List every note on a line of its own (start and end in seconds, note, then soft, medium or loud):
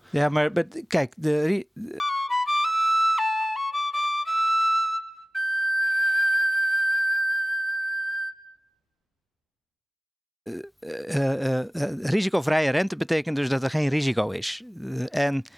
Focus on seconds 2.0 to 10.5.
2.00 2.10 D6 loud
2.09 2.29 C#6 loud
2.29 2.45 B5 medium
2.46 2.66 D6 loud
2.64 3.20 E6 loud
3.18 3.57 A5 loud
3.56 3.72 C#6 medium
3.73 3.91 D6 medium
3.93 4.24 D6 loud
4.26 4.96 E6 loud
5.35 8.28 G6 medium